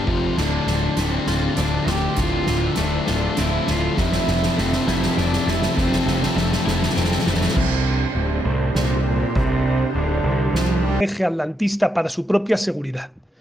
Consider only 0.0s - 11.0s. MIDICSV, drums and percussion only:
0, 0, Header, 1, 2, 480
1, 0, Start_track
1, 0, Tempo, 598205
1, 304, Time_signature, 3, 2, 24, 8
1, 8830, End_track
2, 0, Start_track
2, 0, Title_t, "Drums"
2, 58, Note_on_c, 9, 36, 98
2, 138, Note_off_c, 9, 36, 0
2, 297, Note_on_c, 9, 38, 68
2, 297, Note_on_c, 9, 49, 83
2, 378, Note_off_c, 9, 38, 0
2, 378, Note_off_c, 9, 49, 0
2, 536, Note_on_c, 9, 38, 75
2, 616, Note_off_c, 9, 38, 0
2, 777, Note_on_c, 9, 38, 82
2, 777, Note_on_c, 9, 42, 77
2, 858, Note_off_c, 9, 38, 0
2, 858, Note_off_c, 9, 42, 0
2, 1014, Note_on_c, 9, 38, 74
2, 1094, Note_off_c, 9, 38, 0
2, 1258, Note_on_c, 9, 38, 78
2, 1258, Note_on_c, 9, 42, 73
2, 1338, Note_off_c, 9, 38, 0
2, 1338, Note_off_c, 9, 42, 0
2, 1497, Note_on_c, 9, 38, 88
2, 1577, Note_off_c, 9, 38, 0
2, 1738, Note_on_c, 9, 38, 71
2, 1738, Note_on_c, 9, 42, 61
2, 1741, Note_on_c, 9, 36, 95
2, 1818, Note_off_c, 9, 38, 0
2, 1818, Note_off_c, 9, 42, 0
2, 1821, Note_off_c, 9, 36, 0
2, 1975, Note_on_c, 9, 38, 79
2, 2056, Note_off_c, 9, 38, 0
2, 2213, Note_on_c, 9, 38, 91
2, 2213, Note_on_c, 9, 42, 66
2, 2293, Note_off_c, 9, 38, 0
2, 2293, Note_off_c, 9, 42, 0
2, 2459, Note_on_c, 9, 38, 93
2, 2540, Note_off_c, 9, 38, 0
2, 2704, Note_on_c, 9, 38, 88
2, 2704, Note_on_c, 9, 42, 66
2, 2784, Note_off_c, 9, 38, 0
2, 2784, Note_off_c, 9, 42, 0
2, 2943, Note_on_c, 9, 38, 89
2, 3023, Note_off_c, 9, 38, 0
2, 3184, Note_on_c, 9, 38, 90
2, 3188, Note_on_c, 9, 36, 99
2, 3264, Note_off_c, 9, 38, 0
2, 3268, Note_off_c, 9, 36, 0
2, 3306, Note_on_c, 9, 38, 99
2, 3387, Note_off_c, 9, 38, 0
2, 3428, Note_on_c, 9, 38, 98
2, 3509, Note_off_c, 9, 38, 0
2, 3550, Note_on_c, 9, 38, 104
2, 3630, Note_off_c, 9, 38, 0
2, 3672, Note_on_c, 9, 38, 96
2, 3752, Note_off_c, 9, 38, 0
2, 3789, Note_on_c, 9, 38, 93
2, 3869, Note_off_c, 9, 38, 0
2, 3909, Note_on_c, 9, 38, 99
2, 3989, Note_off_c, 9, 38, 0
2, 4030, Note_on_c, 9, 38, 90
2, 4111, Note_off_c, 9, 38, 0
2, 4149, Note_on_c, 9, 38, 97
2, 4229, Note_off_c, 9, 38, 0
2, 4274, Note_on_c, 9, 38, 92
2, 4354, Note_off_c, 9, 38, 0
2, 4393, Note_on_c, 9, 38, 97
2, 4473, Note_off_c, 9, 38, 0
2, 4510, Note_on_c, 9, 38, 115
2, 4591, Note_off_c, 9, 38, 0
2, 4631, Note_on_c, 9, 38, 87
2, 4632, Note_on_c, 9, 36, 106
2, 4711, Note_off_c, 9, 38, 0
2, 4712, Note_off_c, 9, 36, 0
2, 4753, Note_on_c, 9, 38, 111
2, 4833, Note_off_c, 9, 38, 0
2, 4872, Note_on_c, 9, 38, 105
2, 4952, Note_off_c, 9, 38, 0
2, 4996, Note_on_c, 9, 38, 110
2, 5076, Note_off_c, 9, 38, 0
2, 5112, Note_on_c, 9, 38, 113
2, 5192, Note_off_c, 9, 38, 0
2, 5234, Note_on_c, 9, 38, 100
2, 5314, Note_off_c, 9, 38, 0
2, 5355, Note_on_c, 9, 38, 110
2, 5435, Note_off_c, 9, 38, 0
2, 5476, Note_on_c, 9, 38, 104
2, 5530, Note_off_c, 9, 38, 0
2, 5530, Note_on_c, 9, 38, 104
2, 5586, Note_off_c, 9, 38, 0
2, 5586, Note_on_c, 9, 38, 99
2, 5649, Note_off_c, 9, 38, 0
2, 5649, Note_on_c, 9, 38, 101
2, 5709, Note_off_c, 9, 38, 0
2, 5709, Note_on_c, 9, 38, 112
2, 5766, Note_off_c, 9, 38, 0
2, 5766, Note_on_c, 9, 38, 112
2, 5829, Note_off_c, 9, 38, 0
2, 5829, Note_on_c, 9, 38, 106
2, 5887, Note_off_c, 9, 38, 0
2, 5887, Note_on_c, 9, 38, 112
2, 5946, Note_off_c, 9, 38, 0
2, 5946, Note_on_c, 9, 38, 120
2, 6003, Note_off_c, 9, 38, 0
2, 6003, Note_on_c, 9, 38, 124
2, 6063, Note_on_c, 9, 49, 117
2, 6068, Note_on_c, 9, 36, 102
2, 6083, Note_off_c, 9, 38, 0
2, 6143, Note_off_c, 9, 49, 0
2, 6148, Note_off_c, 9, 36, 0
2, 6548, Note_on_c, 9, 51, 83
2, 6628, Note_off_c, 9, 51, 0
2, 7020, Note_on_c, 9, 38, 90
2, 7020, Note_on_c, 9, 51, 79
2, 7100, Note_off_c, 9, 38, 0
2, 7100, Note_off_c, 9, 51, 0
2, 7503, Note_on_c, 9, 51, 75
2, 7506, Note_on_c, 9, 36, 106
2, 7583, Note_off_c, 9, 51, 0
2, 7586, Note_off_c, 9, 36, 0
2, 7981, Note_on_c, 9, 51, 89
2, 8062, Note_off_c, 9, 51, 0
2, 8464, Note_on_c, 9, 38, 78
2, 8464, Note_on_c, 9, 51, 85
2, 8544, Note_off_c, 9, 38, 0
2, 8544, Note_off_c, 9, 51, 0
2, 8701, Note_on_c, 9, 51, 87
2, 8781, Note_off_c, 9, 51, 0
2, 8830, End_track
0, 0, End_of_file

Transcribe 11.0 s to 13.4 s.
eje atlantista para su propia seguridad.